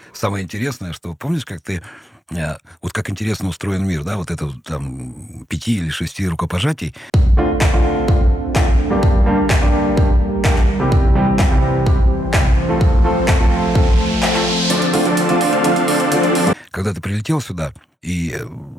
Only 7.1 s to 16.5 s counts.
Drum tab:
HH |----------------|----------------|----------------|----------------|
CP |----x-------x---|----x-------xx--|----x-------x---|----x-------xx--|
BD |o---o---o---o---|o---o---o---o---|o---o---o---o---|o---o---o-------|

HH |xxoxxxoxxxoxxxox|
CP |----------------|
BD |----------------|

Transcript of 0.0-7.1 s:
Самое интересное, что помнишь, как ты вот как интересно устроен мир, да, вот это там пяти или шести рукопожатий,